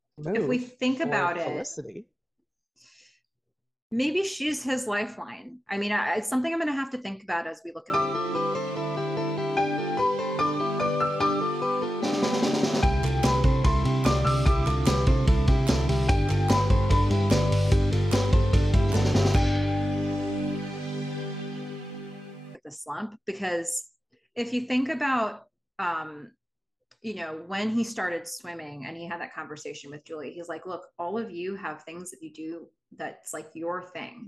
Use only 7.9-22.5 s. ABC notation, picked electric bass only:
X:1
M:4/4
L:1/8
Q:1/4=147
K:Gmix
V:1 name="Picked electric bass" clef=bass
z8 | z8 | z8 | C,, C,, C,, C, C,, C, C,, C,, |
C,, C,, C,, C, C,, C, C,, C,, | G,,, G,,, G,,, G,, G,,, G,, G,,, G,,, | G,,, G,,, G,,, G,, G,,, G,, G,,, G,,, | G,,,8- |
G,,,8 |]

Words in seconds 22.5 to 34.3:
at the slump because if you think about, um, you know, when he started swimming and he had that conversation with Julie, he's like, look, all of you have things that you do that's like your thing.